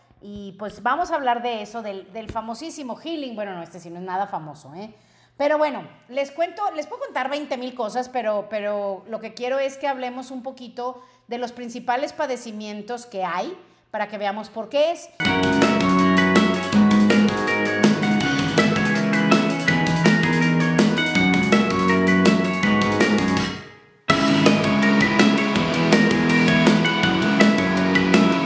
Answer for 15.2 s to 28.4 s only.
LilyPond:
<<
  \new Staff \with { instrumentName = "Clean electric guitar" } { \time 4/4 \key cis \dorian \tempo 4 = 163 fis''4 e''8 cis''8 ais'8 b'8 e''8 cis''8 | b'4 ais'8 gis'8 ais'8 cis''8 b'8 fis''8 | fis''4 e''8 cis''8 ais'8 b'8 e''8 cis''8 | b'4 ais'8 gis'8 ais'8 cis''8 b'8 fis''8 |
fis''4 e''8 cis''8 ais'8 b'8 e''8 cis''8 | b'4 ais'8 gis'8 r2 | e''4 dis''8 cis''8 ais'8 b'8 e''8 cis''8 | b'4 ais'8 gis'8 ais'8 cis''8 b'8 fis''8 |
fis''4 e''8 cis''8 ais'8 b'8 e''8 cis''8 | }
  \new Staff \with { instrumentName = "Clean electric guitar" } { \time 4/4 \key cis \dorian << { <fis cis' e' ais'>4 cis'8 cis''8 e'4 cis'8 cis'16 e'16 | <gis b dis' fis'>4 b8 fis'8 dis'4 b8 dis'8 | r4 b8 fis'16 gis'16 e'4 b8 cis'16 e'16 | <e b dis' gis'>4 b8 ais'8 dis'4 b8 dis'8 |
r4 ais8 cis''8 e'2 | <gis b dis' fis'>2 r2 | r1 | r1 |
r1 | } \\ { fis,8 fis2 fis4. | gis,8 gis2 gis4. | cis8 e2 e4. | e,8 e2 e4. |
fis,8 fis2 fis8 e,8 fis,8 | gis,8 gis8 gis,8 fis,8 r2 | r1 | r1 |
r1 | } >> }
  \new Staff \with { instrumentName = "Overdriven electric guitar" } { \time 4/4 \key cis \dorian r1 | r1 | r1 | r1 |
r1 | r1 | <cis gis cis' e'>8 <gis cis' e'>8 <cis gis cis' e'>4. <gis cis' e'>8 <cis gis cis' e'>8 <gis cis' e'>8 | <e gis b e'>8 <gis b e'>8 <e gis b e'>4. <gis b e'>8 <e gis b e'>8 <gis b e'>8 |
<fis, cis e ais e'>8 <e ais e'>8 <fis, cis e ais e'>4. <e ais e'>8 <cis e ais e'>8 <e ais e'>8 | }
  \new Staff \with { instrumentName = "Fingered electric bass" } { \clef bass \time 4/4 \key cis \dorian fis,8 cis,4 fis,2 r8 | gis,8 gis,4 gis,4. dis,8 cis,8 | cis,8 gis,,4 cis,2 r8 | e,8 e,4 e,2 r8 |
fis,8 cis,4 fis,2 r8 | gis,8 gis,4 fis,8 r2 | cis,8 gis,,4 cis,2 r8 | e,8 e,4 e,2 r8 |
fis,8 cis,4 fis,2 r8 | }
  \new DrumStaff \with { instrumentName = "Drums" } \drummode { \time 4/4 <hh bd>8 <hh bd>16 hh16 <hh sn>8 <hh bd>16 hh16 hh8 hh8 <hh sn>8 hh16 hh16 | <hh bd>8 <hh bd>16 hh16 <hh sn>8 <hh bd>16 hh16 hh8 hh8 <hh sn>8 <hh sn>16 hh16 | <cymc bd>8 <hh bd>16 hh16 <hh sn>8 <hh bd>16 hh16 hh8 hh8 <hh sn>8 hh16 hh16 | <hh bd>8 <hh bd>16 hh16 <hh sn>8 <hh bd>16 hh16 hh8 hh8 <hh sn>8 hh16 hh16 |
<hh bd>8 <hh bd>16 hh16 <hh sn>8 <hh bd>16 hh16 hh8 hh8 <hh sn>8 hh16 hh16 | <hh bd>8 <hh bd>16 hh16 <hh sn>8 <hh bd>16 hh16 <cymc bd>4 r4 | <cymc bd>8 cymr8 <cymr sn>8 <bd cymr>8 cymr8 <bd cymr>8 <cymr sn>8 cymr8 | <bd cymr>8 cymr8 <cymr sn>8 <bd cymr>8 cymr8 <bd cymr>8 <cymr sn>8 cymr8 |
<bd cymr>8 cymr8 <cymr sn>8 <bd cymr>8 cymr8 <bd cymr>8 <cymr sn>8 cymr8 | }
>>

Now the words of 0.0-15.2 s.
y pues vamos a hablar de eso, del, del famosísimo healing. Bueno, no, este sí no es nada famoso, ¿eh? Pero bueno, les cuento, les puedo contar 20 mil cosas, pero, pero lo que quiero es que hablemos un poquito de los principales padecimientos que hay para que veamos por qué es.